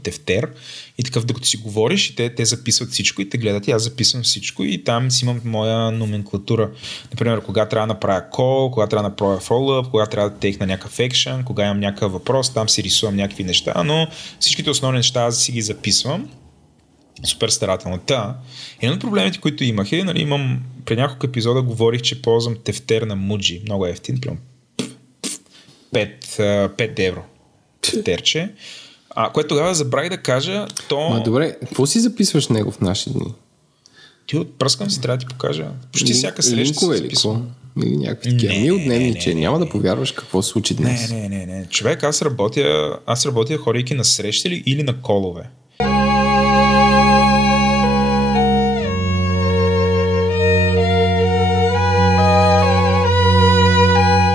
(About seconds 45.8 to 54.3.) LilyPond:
<<
  \new Staff \with { instrumentName = "Violin" } { \time 6/8 \key fis \major \tempo 4. = 42 gis''2~ gis''8 fis''8 | cis''4. dis''8 eis''8 fis''8 | gis''4. b''4 gis''8 | }
  \new Staff \with { instrumentName = "Viola" } { \time 6/8 \key fis \major cis''2~ cis''16 r8. | r4. ais'4. | b'8 dis''8 cis''8 b'4. | }
  \new Staff \with { instrumentName = "Violin" } { \time 6/8 \key fis \major gis'4. cis''8 b'8 ais'8 | r8 ais'4. ais'4 | b'8 b'4. b'4 | }
  \new Staff \with { instrumentName = "Cello" } { \clef bass \time 6/8 \key fis \major cis,2. | fis,4. fis,4. | fis,4. fis,4. | }
>>